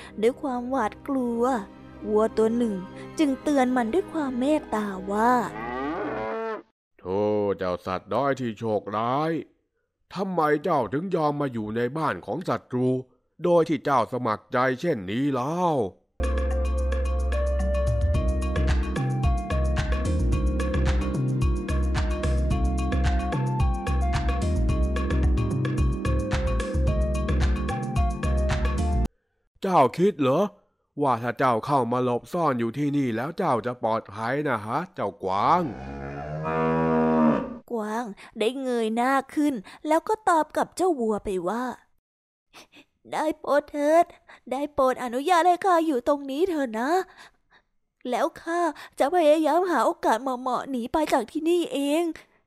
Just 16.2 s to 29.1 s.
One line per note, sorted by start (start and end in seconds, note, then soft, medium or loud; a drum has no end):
16.20 18.10 C2 medium
16.20 18.10 A3 medium
16.20 18.10 C4 medium
16.20 18.10 D4 medium
16.20 18.16 E4 soft
16.20 18.14 F4 medium
16.20 18.10 A4 medium
16.20 18.11 A4 medium
16.20 17.29 C5 medium
16.20 18.10 F5 medium
16.20 18.10 C6 medium
16.20 18.10 D6 medium
16.20 cross-stick medium
16.20 shaker medium
16.24 high agogo medium
16.38 cross-stick medium
16.38 shaker soft
16.51 low woodblock medium
16.51 shaker medium
16.65 high agogo medium
16.65 shaker soft
16.78 shaker medium
16.92 cross-stick medium
16.92 shaker soft
17.05 high agogo medium
17.05 shaker medium
17.19 shaker medium
17.32 18.16 D5 loud
17.32 cross-stick medium
17.32 high agogo medium
17.32 shaker medium
17.47 shaker medium
17.59 high tom medium
17.59 low woodblock medium
17.59 shaker medium
17.74 high agogo medium
17.74 shaker soft
17.87 mid tom medium
17.87 shaker medium
18.01 floor tom medium
18.01 shaker soft
18.14 18.52 C2 loud
18.14 22.47 C3 medium
18.14 22.47 D#3 medium
18.14 18.47 G3 medium
18.14 22.47 A#3 medium
18.14 18.47 C4 medium
18.14 22.47 C4 medium
18.14 18.47 D#4 medium
18.14 24.65 F4 loud
18.14 18.47 F4 medium
18.14 18.48 A#4 medium
18.14 18.69 D#5 loud
18.14 kick loud
18.14 high agogo medium
18.14 shaker medium
18.28 shaker medium
18.42 high agogo medium
18.42 shaker loud
18.55 18.92 C2 loud
18.55 19.42 G3 medium
18.55 19.43 D4 medium
18.55 19.43 D#4 medium
18.55 19.43 F4 medium
18.55 19.43 A4 medium
18.55 cross-stick loud
18.55 shaker medium
18.69 kick loud
18.69 clap loud
18.69 low woodblock medium
18.69 shaker medium
18.83 high agogo medium
18.83 shaker soft
18.96 19.34 C3 loud
18.96 19.25 G5 loud
18.96 cross-stick loud
18.96 shaker medium
19.10 shaker medium
19.23 19.53 F5 loud
19.23 kick loud
19.23 high agogo medium
19.23 shaker medium
19.38 shaker medium
19.50 19.75 C2 medium
19.50 20.05 D#5 loud
19.50 cross-stick medium
19.50 high agogo medium
19.50 shaker loud
19.65 shaker medium
19.77 20.03 C2 medium
19.77 kick loud
19.77 clap medium
19.77 low woodblock medium
19.77 shaker medium
19.92 cross-stick loud
19.92 high agogo medium
19.92 shaker medium
20.04 20.18 D#2 medium
20.04 20.27 G3 medium
20.04 20.27 D4 medium
20.04 20.27 D#4 medium
20.04 20.28 F4 medium
20.04 20.28 A#4 medium
20.04 20.18 C5 medium
20.04 open hi-hat medium
20.04 shaker loud
20.19 20.31 A#1 medium
20.19 shaker medium
20.32 20.70 C2 loud
20.32 20.65 G3 medium
20.32 20.65 D4 medium
20.32 20.65 D#4 medium
20.32 20.66 F4 medium
20.32 20.66 A#4 medium
20.32 21.38 C5 medium
20.32 kick loud
20.32 high agogo medium
20.32 shaker medium
20.46 shaker medium
20.60 cross-stick medium
20.60 high agogo medium
20.60 shaker loud
20.73 21.10 C2 loud
20.73 20.95 G3 medium
20.73 20.95 D4 medium
20.73 20.96 D#4 medium
20.73 20.96 F4 medium
20.73 20.96 G4 medium
20.73 cross-stick loud
20.73 shaker medium
20.87 kick loud
20.87 clap medium
20.87 low woodblock medium
20.87 shaker medium
21.00 21.88 G3 medium
21.00 21.88 D4 medium
21.00 21.88 D#4 medium
21.00 21.89 F4 medium
21.00 21.89 A#4 loud
21.00 high agogo medium
21.00 shaker medium
21.14 21.52 C3 loud
21.14 shaker medium
21.28 shaker medium
21.42 kick loud
21.42 high agogo medium
21.42 shaker medium
21.56 shaker medium
21.69 22.19 C2 medium
21.69 22.53 D#5 loud
21.69 cross-stick medium
21.69 high agogo medium
21.69 shaker loud
21.83 shaker medium
21.96 kick loud
21.96 clap medium
21.96 low woodblock medium
21.96 shaker medium
22.10 high agogo medium
22.10 shaker medium
22.23 22.48 C2 loud
22.23 cross-stick loud
22.23 open hi-hat medium
22.23 shaker medium
22.37 shaker medium
22.50 22.88 C2 loud
22.50 22.83 G3 medium
22.50 26.83 A3 medium
22.50 22.83 C4 medium
22.50 22.84 D#4 medium
22.50 26.83 D#4 medium
22.50 22.84 F4 medium
22.50 22.84 A4 medium
22.50 23.34 F5 loud
22.50 kick loud
22.50 high agogo medium
22.50 shaker medium
22.65 shaker medium
22.78 high agogo medium
22.78 shaker loud
22.91 23.29 C2 loud
22.91 23.79 G3 medium
22.91 23.79 C4 medium
22.91 23.79 D#4 medium
22.91 23.79 F4 medium
22.91 23.80 C5 medium
22.91 cross-stick loud
22.91 shaker medium
23.05 kick loud
23.05 clap medium
23.05 low woodblock medium
23.05 shaker medium
23.19 high agogo medium
23.19 shaker medium
23.32 23.70 C3 loud
23.32 23.62 A5 loud
23.32 cross-stick loud
23.32 shaker loud
23.47 shaker medium
23.60 24.01 G5 loud
23.60 kick loud
23.60 high agogo medium
23.60 shaker medium
23.74 shaker medium
23.87 24.12 C2 loud
23.87 cross-stick medium
23.87 high agogo medium
23.87 shaker loud
24.01 24.39 F5 loud
24.01 shaker medium
24.14 24.39 C2 loud
24.14 kick loud
24.14 clap medium
24.14 low woodblock medium
24.14 shaker medium
24.29 cross-stick loud
24.29 high agogo medium
24.29 shaker medium
24.41 24.54 D#2 medium
24.41 24.63 G3 medium
24.41 24.63 C4 medium
24.41 24.64 D#4 medium
24.41 24.64 F4 medium
24.41 24.64 G4 medium
24.41 25.20 D#5 medium
24.41 open hi-hat medium
24.41 shaker loud
24.56 24.68 A1 medium
24.56 shaker medium
24.68 25.06 C2 loud
24.68 25.01 G3 medium
24.68 25.02 C4 medium
24.68 25.02 D#4 medium
24.68 25.02 F4 medium
24.68 29.06 G4 loud
24.68 25.02 A4 medium
24.68 kick loud
24.68 high agogo medium
24.68 shaker medium
24.83 shaker medium
24.96 cross-stick loud
24.96 high agogo medium
24.96 shaker loud
25.10 25.47 C2 loud
25.10 25.32 G3 loud
25.10 25.32 C4 medium
25.10 25.32 D#4 medium
25.10 25.32 F4 medium
25.10 25.32 G4 loud
25.10 cross-stick medium
25.10 shaker medium
25.23 kick loud
25.23 low woodblock medium
25.23 shaker medium
25.37 26.24 G3 medium
25.37 26.25 C4 medium
25.37 26.25 D#4 medium
25.37 26.25 F4 medium
25.37 26.25 G4 loud
25.37 mid tom medium
25.37 high agogo medium
25.37 shaker medium
25.51 25.75 C3 loud
25.51 shaker medium
25.65 cross-stick loud
25.65 shaker medium
25.78 25.91 C3 loud
25.78 kick loud
25.78 high agogo medium
25.78 shaker medium
25.92 shaker medium
26.05 26.18 C2 loud
26.05 26.89 C5 loud
26.05 cross-stick medium
26.05 mid tom medium
26.05 high agogo medium
26.05 shaker medium
26.19 shaker medium
26.32 26.45 C2 medium
26.32 kick loud
26.32 clap medium
26.32 low woodblock medium
26.32 shaker medium
26.47 26.58 A1 medium
26.47 high agogo medium
26.47 shaker medium
26.60 cross-stick loud
26.60 open hi-hat medium
26.60 shaker medium
26.74 26.86 C2 medium
26.74 shaker medium
26.86 27.24 C2 loud
26.86 29.06 C3 medium
26.86 29.06 D3 medium
26.86 27.20 D3 medium
26.86 27.20 G3 medium
26.86 27.20 A#3 medium
26.86 29.06 A#3 medium
26.86 29.06 F4 medium
26.86 27.20 F4 medium
26.86 27.20 A4 medium
26.86 27.42 D#5 loud
26.86 29.06 A5 medium
26.86 kick loud
26.86 high agogo medium
26.86 shaker medium
27.01 shaker medium
27.15 high agogo medium
27.15 shaker loud
27.28 27.70 C2 loud
27.28 28.15 G3 medium
27.28 28.15 A#3 medium
27.28 28.16 D4 medium
27.28 28.16 F4 medium
27.28 28.16 C5 medium
27.28 cross-stick loud
27.28 shaker soft
27.41 kick loud
27.41 clap loud
27.41 low woodblock medium
27.41 shaker medium
27.56 high agogo medium
27.56 shaker medium
27.69 28.06 C3 loud
27.69 27.95 G5 loud
27.69 cross-stick loud
27.69 shaker medium
27.83 shaker medium
27.96 28.09 F5 loud
27.96 kick loud
27.96 high agogo medium
27.96 shaker medium
28.10 shaker medium
28.23 28.48 C2 loud
28.23 28.74 D#5 loud
28.23 cross-stick medium
28.23 high agogo medium
28.23 shaker loud
28.38 shaker medium
28.50 28.75 C2 loud
28.50 kick loud
28.50 clap medium
28.50 low woodblock medium
28.50 shaker medium
28.65 cross-stick loud
28.65 high agogo medium
28.65 shaker soft
28.77 28.91 D2 medium
28.77 29.00 G3 medium
28.77 29.00 A#3 medium
28.77 29.00 D4 medium
28.77 29.00 F4 medium
28.77 29.00 A4 medium
28.77 29.06 F5 loud
28.77 open hi-hat medium
28.77 shaker loud
28.92 29.04 A#1 medium
28.92 shaker medium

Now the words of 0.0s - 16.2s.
ด้วยความหวาดกลัววัวตัวหนึ่งจึงเตือนมันด้วยความเมตตาว่าโธ่เจ้าสัตว์น้อยที่โชคร้ายทำไมเจ้าถึงยอมมาอยู่ในบ้านของศัตรูโดยที่เจ้าสมัครใจเช่นนี้เล่า